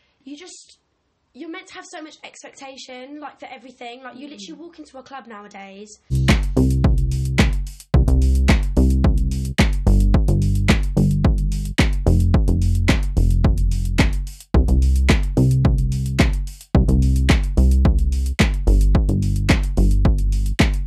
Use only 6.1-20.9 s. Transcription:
Already playing: analog synth bass C2
6.15 closed hi-hat
6.29 kick, snare, clap
6.43 closed hi-hat
6.57 analog synth bass C2, open hi-hat
6.70 closed hi-hat
6.84 kick
6.98 closed hi-hat
7.11 open hi-hat
7.25 closed hi-hat
7.39 kick, snare, clap
7.53 closed hi-hat
7.67 open hi-hat
7.80 closed hi-hat
7.94 analog synth bass C2, kick
8.08 analog synth bass C2, closed hi-hat
8.22 open hi-hat
8.35 closed hi-hat
8.49 kick, snare, clap
8.63 closed hi-hat
8.77 analog synth bass C2, open hi-hat
8.90 closed hi-hat
9.04 kick
9.18 closed hi-hat
9.31 open hi-hat
9.45 closed hi-hat
9.59 kick, snare, clap
9.73 closed hi-hat
9.87 analog synth bass G1, open hi-hat
10.00 closed hi-hat
10.14 kick
10.28 analog synth bass G1, closed hi-hat
10.42 open hi-hat
10.55 closed hi-hat
10.69 kick, snare, clap
10.83 closed hi-hat
10.97 analog synth bass G1, open hi-hat
11.11 closed hi-hat
11.25 kick
11.38 closed hi-hat
11.52 open hi-hat
11.65 closed hi-hat
11.79 kick, snare, clap
11.93 closed hi-hat
12.06 analog synth bass F1, open hi-hat
12.20 closed hi-hat
12.34 kick
12.48 analog synth bass F1, closed hi-hat
12.62 open hi-hat
12.75 closed hi-hat
12.89 kick, snare, clap
13.03 closed hi-hat
13.17 analog synth bass F1, open hi-hat
13.31 closed hi-hat
13.44 kick
13.58 closed hi-hat
13.71 open hi-hat
13.85 closed hi-hat
13.99 kick, snare, clap
14.13 closed hi-hat
14.27 open hi-hat
14.40 closed hi-hat
14.54 analog synth bass C2, kick
14.68 analog synth bass C2, closed hi-hat
14.82 open hi-hat
14.96 closed hi-hat
15.09 kick, snare, clap
15.23 closed hi-hat
15.37 analog synth bass C2, open hi-hat
15.51 closed hi-hat
15.65 kick
15.78 closed hi-hat
15.92 open hi-hat
16.06 closed hi-hat
16.19 kick, snare, clap
16.33 closed hi-hat
16.47 open hi-hat
16.61 closed hi-hat
16.75 analog synth bass C2, kick
16.88 analog synth bass C2, closed hi-hat
17.02 open hi-hat
17.16 closed hi-hat
17.29 kick, snare, clap
17.44 closed hi-hat
17.57 analog synth bass C2, open hi-hat
17.71 closed hi-hat
17.85 kick
17.99 closed hi-hat
18.12 open hi-hat
18.26 closed hi-hat
18.40 kick, snare, clap
18.54 closed hi-hat
18.67 analog synth bass G1, open hi-hat
18.81 closed hi-hat
18.95 kick
19.08 analog synth bass G1, closed hi-hat
19.22 open hi-hat
19.36 closed hi-hat
19.49 kick, snare, clap
19.63 closed hi-hat
19.77 analog synth bass G1, open hi-hat
19.91 closed hi-hat
20.05 kick
20.18 closed hi-hat
20.32 open hi-hat
20.46 closed hi-hat
20.60 kick, snare, clap
20.74 closed hi-hat

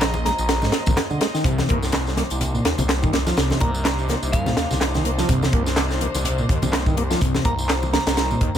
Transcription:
Already playing: detuned saw bass A#1, string section A#3 F4 G#4 C5 D#5
0.01 snare, clap, closed hi-hat, tambourine
0.14 tambourine, muted conga
0.25 tonewheel organ G#3, synth bell A#5, snare, closed hi-hat, high conga
0.38 detuned saw bass A#1, tambourine
0.49 snare, closed hi-hat, tambourine
0.62 tonewheel organ G#2, snare, tambourine, muted conga
0.72 snare, closed hi-hat
0.86 detuned saw bass A#1, tonewheel organ A#2, kick, tambourine, high conga
0.97 snare, clap, closed hi-hat, tambourine, muted conga
1.10 tonewheel organ D3, tambourine, low conga
1.21 tonewheel organ G#3, snare, closed hi-hat
1.34 tonewheel organ D#3, snare, tambourine
1.44 detuned saw bass C2, tonewheel organ C3, string section C3 A#3 D4 D#4 C5, kick, closed hi-hat, tambourine
1.58 snare, tambourine, muted conga, high conga
1.69 detuned saw bass C2, tonewheel organ A#3, kick, closed hi-hat
1.82 snare, tambourine
1.92 snare, clap, closed hi-hat, tambourine, muted conga
2.07 snare, tambourine
2.17 tonewheel organ A#3, snare, closed hi-hat, high conga
2.30 detuned saw bass C2, closed hi-hat, tambourine
2.41 closed hi-hat, tambourine, muted conga, low conga
2.55 tonewheel organ A#2, tambourine
2.65 detuned saw bass D#2, snare, closed hi-hat
2.78 detuned saw bass C2, tonewheel organ C3, closed hi-hat, tambourine, muted conga, high conga, low conga
2.89 snare, clap, closed hi-hat, tambourine
3.02 tonewheel organ D#3, kick, tambourine
3.13 tonewheel organ A#3, snare, closed hi-hat
3.26 tonewheel organ F3, snare, tambourine, muted conga
3.37 detuned saw bass C2, tonewheel organ C3, snare, closed hi-hat, tambourine
3.50 snare, tambourine, high conga
3.60 detuned saw bass C2, tonewheel organ A#3, synth bell A#5, kick, closed hi-hat, muted conga, low conga
3.75 tambourine
3.85 snare, clap, closed hi-hat, tambourine
3.99 tambourine
4.08 tonewheel organ A#3, snare, closed hi-hat, muted conga, high conga
4.23 detuned saw bass C2, tambourine
4.32 synth bell F5, kick, closed hi-hat, tambourine
4.46 tonewheel organ A#2, snare, tambourine, muted conga
4.57 detuned saw bass D#2, snare, closed hi-hat
4.71 detuned saw bass C2, tonewheel organ C3, snare, tambourine, high conga
4.81 snare, clap, closed hi-hat, tambourine
4.94 tonewheel organ D#3, snare, tambourine, muted conga, low conga
5.05 tonewheel organ A#3, closed hi-hat
5.18 tonewheel organ F3, snare, tambourine
5.29 detuned saw bass C2, tonewheel organ C3, kick, closed hi-hat, tambourine, muted conga
5.42 snare, tambourine, high conga
5.53 detuned saw bass C2, tonewheel organ A#3, kick, closed hi-hat
5.66 snare, tambourine
5.76 snare, clap, closed hi-hat, tambourine, muted conga
5.91 snare, tambourine
6.01 tonewheel organ A#3, closed hi-hat, high conga
6.14 detuned saw bass C2, closed hi-hat, tambourine, muted conga
6.24 closed hi-hat, tambourine, low conga
6.38 tonewheel organ A#2, tambourine
6.49 detuned saw bass D#2, kick, closed hi-hat
6.62 detuned saw bass C2, tonewheel organ C3, closed hi-hat, tambourine, muted conga, high conga, low conga
6.73 snare, clap, closed hi-hat, tambourine
6.86 tonewheel organ D#3, kick, tambourine
6.97 tonewheel organ A#3, closed hi-hat, muted conga
7.10 tonewheel organ F3, snare, tambourine
7.21 detuned saw bass C2, tonewheel organ C3, kick, closed hi-hat, tambourine
7.34 snare, tambourine, high conga
7.45 detuned saw bass C2, tonewheel organ A#3, synth bell A#5, kick, closed hi-hat, muted conga, low conga
7.58 tambourine
7.69 snare, clap, closed hi-hat, tambourine
7.83 tambourine, muted conga
7.93 tonewheel organ A#3, synth bell A#5, snare, closed hi-hat, high conga
8.06 detuned saw bass C2, snare, closed hi-hat, tambourine
8.17 snare, closed hi-hat, tambourine
8.30 tonewheel organ A#2, tambourine, muted conga
8.41 detuned saw bass D#2, kick, closed hi-hat
8.55 detuned saw bass C2

